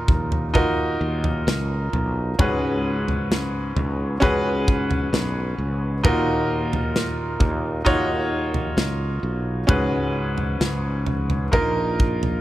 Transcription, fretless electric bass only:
0.08 0.97 D#2 medium
1.01 1.44 D#2 loud
1.47 1.90 C#2 loud
1.93 2.36 B1 loud
2.39 3.72 C#2 loud
3.76 4.19 C#2 loud
4.22 5.09 C#2 loud
5.13 5.55 B1 loud
5.58 6.01 C#2 loud
6.04 7.37 D#2 loud
7.40 7.82 D#2 loud
7.86 8.73 D#2 loud
8.77 9.20 C#2 loud
9.23 9.66 B1 loud
9.69 10.56 C#2 loud
10.60 11.49 C#2 loud
11.53 12.41 A#1 loud

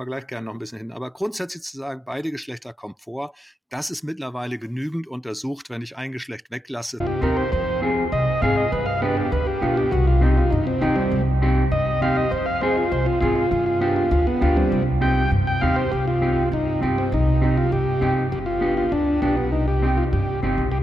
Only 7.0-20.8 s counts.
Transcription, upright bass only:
7.22 7.46 D#2 medium
7.52 8.00 F2 medium
8.12 8.24 C2 medium
8.42 8.66 G#2 medium
8.72 9.20 G2 loud
9.32 9.44 D2 medium
9.62 9.86 B2 medium
9.92 10.40 C2 medium
10.52 10.64 G2 loud
10.83 11.06 D#2 medium
11.12 11.60 C2 medium
11.71 11.84 G2 medium
12.02 12.26 D#2 medium
12.32 12.80 F2 medium
12.92 13.04 C2 medium
13.22 13.46 G#2 medium
13.52 14.00 G2 medium
14.11 14.23 D2 loud
14.42 14.66 D2 medium
14.72 15.20 C2 medium
15.31 15.44 G2 medium
15.62 15.86 D#2 medium
15.92 16.40 C2 medium
16.52 16.76 G2 medium
16.82 17.14 G2 medium
17.12 17.60 C2 loud
17.72 17.96 G2 medium
18.02 18.34 G2 medium
18.32 18.80 G1 medium
18.92 19.16 D2 medium
19.22 19.52 B1 medium
19.52 20.00 C2 medium
20.12 20.36 G2 medium
20.42 20.56 G1 medium
20.58 20.72 B1 medium
20.72 20.83 C2 medium

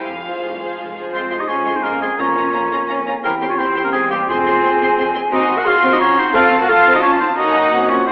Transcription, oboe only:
1.13 1.42 C5 medium
1.40 1.49 D#5 medium
1.48 1.77 C#5 medium
1.75 1.85 C5 medium
1.83 2.01 A#4 medium
2.02 2.22 G#4 medium
2.20 3.07 C#5 medium
3.24 3.36 A#4 medium
3.50 3.59 C#5 medium
3.58 3.84 C5 medium
3.84 3.88 A#4 medium
3.92 4.10 G#4 medium
4.10 4.28 G4 medium
4.29 5.13 C5 medium
5.32 5.60 D#5 medium
5.58 5.66 F#5 medium
5.67 5.92 F5 medium
5.93 5.96 D#5 medium
6.01 6.20 C#5 loud
6.19 6.35 C5 medium
6.35 6.47 F5 medium
6.62 6.71 F#5 medium
6.69 6.95 F5 loud
6.96 6.99 D#5 medium
7.03 7.11 C#5 medium
7.20 7.28 C5 medium
7.37 7.90 D#5 medium
7.89 8.06 C#5 medium
8.07 8.12 C5 medium

